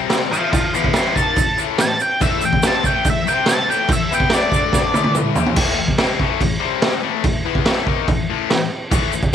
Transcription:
0.00 0.32 C3 medium
0.00 0.33 G3 medium
0.00 0.33 C4 loud
0.10 snare loud
0.10 crash medium
0.10 shaker medium
0.32 0.52 A2 medium
0.32 0.53 E3 medium
0.32 0.54 A3 loud
0.32 0.51 C5 medium
0.32 0.52 A5 medium
0.32 shaker medium
0.52 0.71 A2 medium
0.52 0.71 E3 medium
0.52 0.73 C5 medium
0.52 0.73 A5 medium
0.52 kick loud
0.52 crash medium
0.52 shaker medium
0.75 0.95 E3 loud
0.75 0.96 B3 medium
0.75 0.96 E4 medium
0.75 0.95 A5 medium
0.75 0.96 C6 medium
0.75 shaker medium
0.84 kick medium
0.93 1.16 A2 medium
0.93 1.17 E3 loud
0.93 1.14 A5 medium
0.93 snare loud
0.93 crash medium
0.93 shaker medium
0.97 1.17 A3 loud
0.97 1.17 C6 medium
1.15 1.37 D#3 loud
1.15 1.38 A#3 loud
1.15 1.38 D#4 loud
1.15 1.57 A5 loud
1.15 kick medium
1.15 shaker medium
1.36 1.55 A2 medium
1.36 1.56 E3 medium
1.36 kick loud
1.36 crash medium
1.36 shaker medium
1.57 1.78 A2 medium
1.57 1.78 E3 medium
1.57 1.79 A3 loud
1.57 shaker medium
1.78 1.97 A2 medium
1.78 1.97 E3 medium
1.78 2.01 A5 loud
1.78 snare loud
1.78 crash medium
1.78 shaker loud
2.00 2.22 G5 loud
2.00 shaker medium
2.21 2.42 A2 loud
2.21 2.42 E3 loud
2.21 2.42 A3 loud
2.21 2.42 E5 loud
2.21 kick loud
2.21 crash medium
2.21 shaker medium
2.41 2.61 A2 medium
2.41 2.61 E3 medium
2.41 2.65 G5 medium
2.41 shaker medium
2.53 kick medium
2.63 2.85 C3 loud
2.63 2.85 G3 loud
2.63 2.86 C4 loud
2.63 snare loud
2.63 crash medium
2.63 shaker loud
2.67 2.86 A5 loud
2.84 3.06 A2 loud
2.84 3.06 E3 loud
2.84 3.06 A3 loud
2.84 3.06 G5 loud
2.84 kick medium
2.84 shaker medium
3.05 3.27 A2 medium
3.05 3.27 E3 medium
3.05 kick loud
3.05 crash medium
3.05 shaker medium
3.10 3.28 E5 medium
3.27 3.68 C3 loud
3.27 3.68 G3 loud
3.27 3.68 C4 medium
3.27 3.48 G5 loud
3.27 shaker medium
3.46 3.69 A5 loud
3.46 snare loud
3.46 crash medium
3.46 shaker medium
3.68 3.89 A2 medium
3.68 3.89 E3 loud
3.68 3.89 A3 loud
3.68 3.90 G5 medium
3.68 shaker medium
3.89 4.07 A2 medium
3.89 4.07 E3 medium
3.89 kick loud
3.89 crash medium
3.89 shaker medium
3.93 4.12 E5 medium
4.11 4.31 E3 medium
4.11 4.32 B3 loud
4.11 4.32 E4 loud
4.11 4.33 G5 loud
4.11 shaker medium
4.20 kick medium
4.30 4.52 A2 loud
4.30 4.52 E3 loud
4.30 4.52 A3 loud
4.30 snare loud
4.30 crash medium
4.30 shaker medium
4.34 5.14 D5 loud
4.52 4.93 D3 medium
4.52 4.94 A3 loud
4.52 4.94 D4 loud
4.52 kick medium
4.52 shaker medium
4.72 kick loud
4.72 snare medium
4.72 shaker medium
4.93 5.35 A2 medium
4.93 5.36 E3 medium
4.93 5.36 A3 loud
4.93 high tom medium
4.93 shaker medium
5.04 high tom medium
5.15 mid tom medium
5.15 shaker medium
5.35 5.56 C3 medium
5.35 5.57 G3 loud
5.35 5.57 C4 medium
5.35 floor tom loud
5.35 shaker medium
5.46 floor tom loud
5.56 5.77 A2 medium
5.56 5.77 E3 loud
5.56 5.78 A3 loud
5.56 kick loud
5.56 crash loud
5.56 crash medium
5.78 5.95 A2 medium
5.78 5.95 E3 medium
5.88 kick medium
5.98 6.19 C3 medium
5.98 6.20 G3 loud
5.98 6.20 C4 loud
5.98 snare loud
5.98 crash medium
6.20 6.39 A2 medium
6.20 6.39 E3 loud
6.20 6.41 A3 loud
6.20 kick medium
6.41 6.58 A2 medium
6.41 6.58 E3 medium
6.41 kick loud
6.41 crash medium
6.60 7.02 C3 medium
6.60 7.02 G3 medium
6.60 7.03 C4 loud
6.82 snare loud
6.82 crash medium
7.02 7.22 A2 medium
7.02 7.22 E3 medium
7.02 7.24 A3 loud
7.23 7.41 A2 medium
7.23 7.41 E3 medium
7.23 kick loud
7.23 crash medium
7.45 7.65 E3 loud
7.45 7.66 B3 loud
7.45 7.66 E4 loud
7.55 kick medium
7.66 7.86 A2 loud
7.66 7.87 E3 loud
7.66 7.87 A3 loud
7.66 snare loud
7.66 crash medium
7.87 8.08 D#3 loud
7.87 8.08 A#3 loud
7.87 8.08 D#4 loud
7.87 kick medium
8.08 8.26 A2 medium
8.08 8.26 E3 medium
8.08 kick loud
8.08 crash medium
8.30 8.50 A2 medium
8.30 8.49 E3 loud
8.30 8.50 A3 loud
8.50 8.67 A2 medium
8.50 8.67 E3 medium
8.50 snare loud
8.50 crash medium
8.91 9.12 A2 loud
8.91 9.12 E3 loud
8.91 9.13 A3 loud
8.91 kick loud
8.91 crash medium
8.91 shaker medium
9.12 9.30 A2 medium
9.12 9.30 E3 medium
9.12 shaker medium
9.22 kick medium
9.22 shaker soft

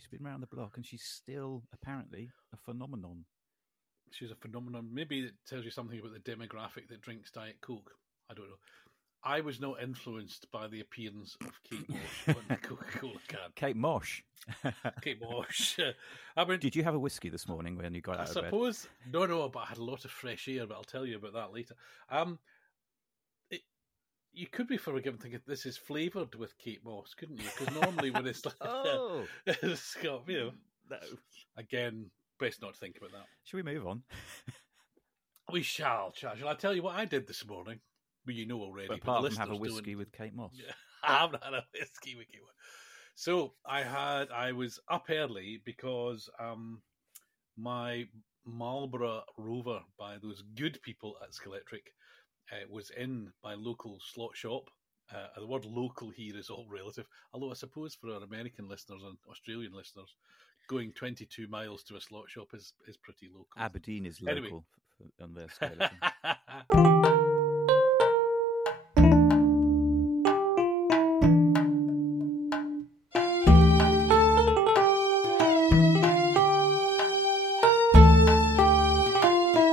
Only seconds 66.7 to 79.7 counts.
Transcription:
66.72 67.78 D3 medium
66.72 66.80 G4 medium
66.72 darbuka dum medium
66.77 66.86 F4 medium
66.85 67.05 G4 medium
67.04 67.71 A#4 medium
67.04 darbuka tek medium
67.38 darbuka ka soft
67.69 68.02 C5 medium
68.00 68.69 A#4 medium
68.00 darbuka tek medium
68.66 darbuka tek medium
68.97 70.02 D2 medium
68.97 69.05 D4 medium
68.97 darbuka dum medium
69.04 69.12 E4 medium
69.12 70.30 D4 medium
69.31 darbuka tek medium
69.62 darbuka ka soft
70.25 70.59 G4 medium
70.25 darbuka tek medium
70.58 70.91 F4 medium
70.90 71.23 E4 medium
70.90 darbuka tek medium
71.21 72.26 D3 medium
71.21 72.79 D4 medium
71.21 darbuka dum medium
71.55 darbuka tek medium
71.88 darbuka ka soft
72.21 darbuka ka soft
72.52 darbuka tek medium
73.15 73.48 F4 medium
73.15 73.47 F4 medium
73.15 73.45 F5 medium
73.15 darbuka tek medium
73.47 74.51 D2 loud
73.47 74.13 G4 medium
73.47 73.54 G4 medium
73.47 74.12 G5 medium
73.47 darbuka dum medium
73.55 73.60 G4 medium
73.61 73.69 G4 medium
73.70 73.77 G4 medium
73.78 73.84 G4 medium
73.78 darbuka tek medium
73.85 73.91 G4 medium
73.92 73.98 G4 medium
74.00 74.07 G4 medium
74.11 74.39 A4 loud
74.11 74.37 A4 medium
74.11 74.38 A5 medium
74.11 darbuka ka soft
74.37 74.47 A#4 medium
74.48 74.57 A4 medium
74.57 74.66 G4 medium
74.66 74.68 A4 medium
74.66 74.75 A4 medium
74.76 75.24 G4 medium
74.76 75.42 G4 medium
74.76 75.35 G5 medium
74.76 darbuka tek medium
75.24 75.40 F4 medium
75.39 76.05 E4 medium
75.39 75.93 E4 medium
75.39 76.04 E5 medium
75.39 darbuka tek medium
75.71 76.75 D3 medium
75.71 darbuka dum medium
75.95 76.03 G4 medium
76.03 76.36 F4 medium
76.03 76.35 F5 medium
76.03 darbuka tek medium
76.35 77.67 G4 medium
76.35 77.95 G4 medium
76.35 77.63 G5 medium
76.35 darbuka ka soft
76.99 darbuka tek medium
77.63 77.96 A#4 loud
77.63 77.87 A#5 medium
77.63 darbuka tek medium
77.88 77.95 A#5 medium
77.94 78.98 D2 loud
77.94 78.61 A4 loud
77.94 78.59 A4 medium
77.94 78.59 A5 medium
77.94 darbuka dum medium
78.27 darbuka tek medium
78.59 79.14 G4 loud
78.59 79.05 G4 medium
78.59 79.23 G5 medium
78.59 darbuka ka soft
79.06 79.21 G4 medium
79.15 79.23 G4 medium
79.22 79.55 F4 medium
79.22 79.56 F4 medium
79.22 79.55 F5 medium
79.22 darbuka tek medium
79.54 79.72 E4 medium
79.54 79.72 E5 medium

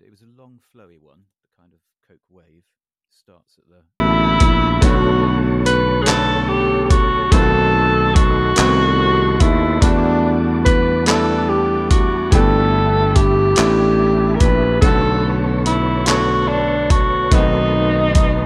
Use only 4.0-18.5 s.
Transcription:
4.00 4.37 A1 medium
4.00 4.81 D3 medium
4.00 4.80 G3 medium
4.00 4.84 G3 medium
4.00 4.82 A3 medium
4.00 4.84 A#3 soft
4.00 4.83 B3 medium
4.00 4.83 E4 medium
4.00 4.85 E4 loud
4.00 4.36 F#4 medium
4.00 4.80 E5 medium
4.00 17.28 A5 medium
4.00 4.80 B5 medium
4.40 4.79 A#1 medium
4.40 kick medium
4.40 closed hi-hat medium
4.81 7.28 B1 loud
4.81 5.59 D3 medium
4.81 5.60 A3 medium
4.81 5.60 B3 medium
4.81 5.61 C#4 medium
4.81 5.39 F#4 loud
4.81 9.78 A4 medium
4.81 7.30 C#5 medium
4.81 7.30 C#6 medium
4.81 kick loud
4.81 closed hi-hat medium
4.85 5.61 F#4 medium
5.66 6.03 B4 loud
5.66 closed hi-hat medium
6.02 6.08 G#4 medium
6.06 6.85 D3 medium
6.06 6.85 A3 medium
6.06 6.85 B3 medium
6.06 6.86 C#4 medium
6.06 6.42 A4 loud
6.06 6.86 A4 medium
6.06 clap loud
6.06 closed hi-hat medium
6.42 6.50 A4 medium
6.49 6.83 G4 loud
6.84 6.92 G4 medium
6.90 7.33 F#4 loud
6.90 kick loud
6.90 closed hi-hat medium
7.31 8.53 B1 loud
7.31 8.10 D#3 medium
7.31 8.10 A3 medium
7.31 8.10 B3 medium
7.31 8.11 C4 medium
7.31 8.16 A4 loud
7.31 9.80 D#5 medium
7.31 9.80 C6 medium
7.31 kick loud
7.31 closed hi-hat medium
7.35 7.40 F4 medium
7.42 8.15 F#4 medium
8.15 9.41 F#4 loud
8.15 kick loud
8.15 closed hi-hat medium
8.56 9.37 C2 loud
8.56 9.34 D#3 medium
8.56 9.35 A3 medium
8.56 9.36 B3 medium
8.56 9.36 C4 medium
8.56 clap loud
8.56 closed hi-hat medium
8.60 9.37 F#4 medium
9.40 9.79 D#2 medium
9.40 9.83 E4 loud
9.40 kick medium
9.40 closed hi-hat medium
9.81 12.34 E2 loud
9.81 10.59 G3 medium
9.81 12.30 G3 medium
9.81 10.60 A3 medium
9.81 10.60 B3 medium
9.81 10.38 D4 medium
9.81 10.61 D4 medium
9.81 12.30 F#5 medium
9.81 12.30 D6 medium
9.81 kick loud
9.81 closed hi-hat medium
9.85 10.61 F#4 medium
10.65 11.04 B4 loud
10.65 kick medium
10.65 closed hi-hat medium
11.06 11.84 G3 medium
11.06 11.85 A3 medium
11.06 11.85 B3 medium
11.06 11.86 D4 medium
11.06 11.86 E4 medium
11.06 11.50 A4 loud
11.06 clap loud
11.06 closed hi-hat medium
11.49 11.90 G4 medium
11.91 12.34 F#4 medium
11.91 kick medium
11.91 closed hi-hat medium
12.31 13.53 G1 loud
12.31 13.09 E3 medium
12.31 13.10 A3 medium
12.31 13.10 B3 medium
12.31 13.11 D4 medium
12.31 14.80 G4 medium
12.31 13.17 A4 loud
12.31 14.80 E5 medium
12.31 14.80 B5 medium
12.31 kick loud
12.31 closed hi-hat medium
12.35 13.11 G4 medium
13.15 14.36 G4 loud
13.15 kick medium
13.15 closed hi-hat medium
13.56 14.37 A1 medium
13.56 14.34 E3 medium
13.56 14.35 A3 medium
13.56 14.36 B3 medium
13.56 14.36 D4 medium
13.56 14.36 E4 medium
13.56 clap loud
13.56 closed hi-hat medium
14.35 14.41 A#4 medium
14.40 14.79 A#1 medium
14.40 14.80 B4 loud
14.40 kick loud
14.40 closed hi-hat medium
14.81 17.29 B1 loud
14.81 14.88 C#3 medium
14.81 15.60 A3 medium
14.81 15.60 B3 medium
14.81 15.61 C#4 medium
14.81 15.34 A4 loud
14.81 17.29 B4 medium
14.81 17.30 C#5 medium
14.81 17.30 C#6 medium
14.81 kick loud
14.81 closed hi-hat medium
14.85 15.63 D3 medium
14.85 15.61 F#4 medium
15.66 16.08 E4 medium
15.66 closed hi-hat medium
16.06 16.84 D3 medium
16.06 16.85 A3 medium
16.06 16.85 B3 medium
16.06 16.49 F#4 loud
16.06 16.86 C#5 medium
16.06 clap loud
16.06 closed hi-hat medium
16.10 16.87 A4 medium
16.48 16.92 D4 medium
16.90 17.35 F#4 loud
16.90 kick medium
16.90 closed hi-hat medium
17.31 18.46 B1 loud
17.31 18.09 D#3 medium
17.31 18.10 A3 medium
17.31 18.11 B3 medium
17.31 18.11 C4 medium
17.31 18.46 D#4 loud
17.31 18.46 B4 medium
17.31 18.46 D#5 medium
17.31 18.46 A5 medium
17.31 18.46 C6 medium
17.31 kick loud
17.31 closed hi-hat medium
17.35 18.11 F#4 medium
18.15 kick loud
18.15 closed hi-hat medium

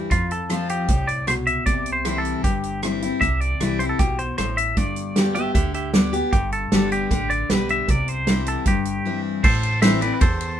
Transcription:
0.11 0.77 F2 medium
0.11 0.85 F2 medium
0.11 0.31 F4 medium
0.11 kick medium
0.11 closed hi-hat medium
0.31 0.70 A4 medium
0.31 closed hi-hat medium
0.49 0.87 F3 medium
0.49 0.87 A3 medium
0.49 0.88 C4 medium
0.49 0.88 F4 medium
0.49 cross-stick medium
0.49 closed hi-hat medium
0.69 1.10 G4 medium
0.69 closed hi-hat medium
0.88 1.54 C2 medium
0.88 1.26 A2 medium
0.88 kick loud
0.88 closed hi-hat medium
1.08 1.28 D5 medium
1.08 closed hi-hat medium
1.27 1.64 B2 medium
1.27 1.33 C5 medium
1.27 cross-stick loud
1.27 closed hi-hat medium
1.47 1.66 E5 medium
1.47 closed hi-hat medium
1.66 2.32 C2 medium
1.66 2.40 C3 medium
1.66 1.90 D5 loud
1.66 kick medium
1.66 closed hi-hat medium
1.86 closed hi-hat medium
1.92 2.19 C5 medium
2.05 2.42 E3 medium
2.05 2.42 G3 medium
2.05 2.43 C4 medium
2.05 2.43 E4 medium
2.05 cross-stick medium
2.05 closed hi-hat medium
2.18 2.44 A4 medium
2.25 closed hi-hat medium
2.44 3.10 G1 medium
2.44 3.18 G2 medium
2.44 2.80 G4 medium
2.44 kick loud
2.44 closed hi-hat medium
2.63 closed hi-hat medium
2.82 3.01 E3 soft
2.82 3.02 G3 soft
2.82 3.02 C4 medium
2.82 3.01 E4 medium
2.82 cross-stick loud
2.82 closed hi-hat medium
3.02 3.22 C4 soft
3.02 3.21 E4 medium
3.02 closed hi-hat medium
3.21 3.55 C2 medium
3.21 3.96 C3 medium
3.21 3.41 E5 loud
3.21 kick medium
3.21 closed hi-hat medium
3.41 3.81 D5 medium
3.41 closed hi-hat medium
3.61 3.94 C2 medium
3.61 3.79 E3 medium
3.61 3.80 G3 soft
3.61 3.80 C4 medium
3.61 3.79 E4 medium
3.61 cross-stick medium
3.61 closed hi-hat medium
3.79 4.00 C4 soft
3.79 3.99 E4 soft
3.79 3.84 C5 medium
3.79 closed hi-hat medium
3.89 4.00 A4 medium
3.99 4.33 B1 medium
3.99 4.37 B2 medium
3.99 4.20 G4 medium
3.99 kick loud
3.99 closed hi-hat medium
4.19 4.37 C5 medium
4.19 closed hi-hat medium
4.38 4.71 A1 medium
4.38 4.76 A2 medium
4.38 4.58 C5 medium
4.38 cross-stick loud
4.38 closed hi-hat medium
4.57 4.77 E5 medium
4.57 closed hi-hat medium
4.77 5.43 G1 medium
4.77 5.51 G2 medium
4.77 5.36 D5 medium
4.77 kick medium
4.77 closed hi-hat medium
4.96 closed hi-hat medium
5.16 5.35 D3 medium
5.16 5.35 G3 medium
5.16 5.35 B3 soft
5.16 5.34 G4 medium
5.16 snare medium
5.16 closed hi-hat medium
5.35 5.55 B3 soft
5.35 5.53 G4 medium
5.35 5.54 G4 medium
5.35 5.54 E5 medium
5.35 closed hi-hat medium
5.54 6.21 D2 medium
5.54 5.93 D3 medium
5.54 5.73 G4 medium
5.54 5.74 E5 medium
5.54 kick loud
5.54 closed hi-hat medium
5.74 5.93 G4 medium
5.74 5.93 E5 medium
5.74 closed hi-hat medium
5.94 6.13 D3 soft
5.94 6.13 G3 soft
5.94 6.13 B3 medium
5.94 6.12 G4 medium
5.94 6.13 D5 medium
5.94 snare loud
5.94 closed hi-hat medium
6.13 6.33 B3 soft
6.13 6.32 G4 medium
6.13 closed hi-hat medium
6.33 6.66 G1 medium
6.33 7.07 G2 medium
6.33 6.52 G4 medium
6.33 kick loud
6.33 closed hi-hat medium
6.52 6.92 A4 medium
6.52 closed hi-hat medium
6.72 7.05 G1 medium
6.72 7.09 D3 medium
6.72 7.09 G3 medium
6.72 7.10 B3 medium
6.72 7.10 G4 medium
6.72 snare medium
6.72 closed hi-hat medium
6.92 7.32 G4 medium
6.92 closed hi-hat medium
7.11 7.44 A1 medium
7.11 7.49 D3 medium
7.11 kick loud
7.11 closed hi-hat medium
7.30 7.50 D5 medium
7.30 closed hi-hat medium
7.50 7.83 B1 medium
7.50 7.87 D3 medium
7.50 7.87 G3 medium
7.50 7.87 B3 soft
7.50 7.87 G4 medium
7.50 7.70 B4 medium
7.50 snare loud
7.50 closed hi-hat medium
7.69 7.90 E5 medium
7.69 closed hi-hat medium
7.88 8.54 C2 medium
7.88 8.62 C3 medium
7.88 8.09 D5 loud
7.88 kick medium
7.88 closed hi-hat medium
8.08 8.48 C5 medium
8.08 closed hi-hat medium
8.27 8.64 E3 medium
8.27 8.65 G3 medium
8.27 8.65 C4 medium
8.27 8.65 E4 medium
8.27 snare medium
8.27 closed hi-hat medium
8.46 8.66 A4 medium
8.46 closed hi-hat medium
8.66 8.99 G1 medium
8.66 9.40 G2 medium
8.66 9.21 G4 medium
8.66 kick loud
8.66 closed hi-hat medium
8.85 closed hi-hat medium
9.05 9.42 E3 soft
9.05 9.42 G3 soft
9.05 9.43 C4 medium
9.05 9.43 E4 medium
9.44 10.09 A1 loud
9.44 10.18 A2 medium
9.44 9.80 A4 medium
9.44 9.81 C5 medium
9.44 kick loud
9.44 crash loud
9.63 ride medium
9.82 10.01 E3 medium
9.82 10.01 A3 medium
9.82 10.02 C4 medium
9.82 10.00 E4 medium
9.82 10.01 C5 medium
9.82 10.01 E5 medium
9.82 snare loud
9.82 ride medium
10.01 10.21 C4 soft
10.01 10.20 E4 medium
10.01 10.13 B4 medium
10.01 10.15 D5 medium
10.01 ride medium
10.14 10.21 B4 medium
10.21 10.60 E2 medium
10.21 10.60 A4 medium
10.21 10.60 C5 medium
10.21 kick loud
10.21 ride medium
10.41 ride medium

